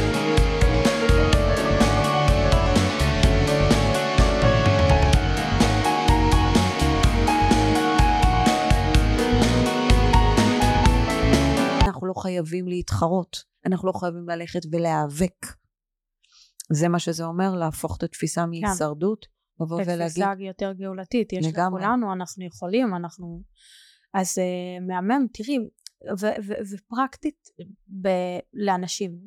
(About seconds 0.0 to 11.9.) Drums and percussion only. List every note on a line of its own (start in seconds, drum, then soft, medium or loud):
0.14 closed hi-hat medium
0.37 kick medium
0.37 closed hi-hat medium
0.61 kick medium
0.61 closed hi-hat medium
0.85 snare loud
0.85 closed hi-hat medium
1.09 kick medium
1.09 closed hi-hat medium
1.33 kick loud
1.33 closed hi-hat medium
1.57 closed hi-hat medium
1.80 snare loud
1.80 closed hi-hat medium
2.04 closed hi-hat medium
2.28 kick medium
2.28 closed hi-hat medium
2.52 kick medium
2.52 closed hi-hat medium
2.76 snare loud
2.76 closed hi-hat medium
3.00 closed hi-hat medium
3.23 kick loud
3.23 closed hi-hat medium
3.47 closed hi-hat medium
3.71 snare loud
3.71 closed hi-hat medium
3.94 closed hi-hat medium
4.18 kick medium
4.18 snare medium
4.42 high tom medium
4.66 mid tom medium
4.79 mid tom medium
4.90 floor tom medium
5.02 floor tom medium
5.13 kick loud
5.13 closed hi-hat medium
5.37 closed hi-hat medium
5.60 snare loud
5.60 closed hi-hat medium
5.84 closed hi-hat medium
6.08 kick loud
6.08 closed hi-hat medium
6.32 kick medium
6.32 closed hi-hat medium
6.55 snare loud
6.55 closed hi-hat medium
6.79 closed hi-hat medium
7.03 kick loud
7.03 closed hi-hat loud
7.27 closed hi-hat medium
7.51 snare loud
7.51 closed hi-hat medium
7.75 closed hi-hat medium
7.99 kick medium
7.99 closed hi-hat medium
8.22 kick medium
8.22 closed hi-hat medium
8.46 snare loud
8.46 closed hi-hat medium
8.70 kick medium
8.70 closed hi-hat medium
8.95 kick loud
8.95 closed hi-hat medium
9.19 closed hi-hat medium
9.42 snare loud
9.42 closed hi-hat medium
9.66 closed hi-hat medium
9.90 kick loud
9.90 closed hi-hat medium
10.14 kick medium
10.14 closed hi-hat medium
10.37 snare loud
10.37 closed hi-hat medium
10.62 closed hi-hat medium
10.86 kick loud
10.86 closed hi-hat loud
11.10 closed hi-hat medium
11.33 snare loud
11.33 closed hi-hat medium
11.33 tambourine medium
11.57 closed hi-hat medium
11.81 kick loud
11.81 high tom medium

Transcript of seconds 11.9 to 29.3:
אנחנו לא חייבים להתחרות. אנחנו לא חייבים ללכת ולהיאבק. זה מה שזה אומר, להפוך את התפיסה מהישרדות, לבוא ולהגיד... לתפיסה יותר גאולתית, יש לגמרי. לכולנו, אנחנו יכולים, אנחנו... אז uh, מהמם, תראי, ופרקטית ב- לאנשים,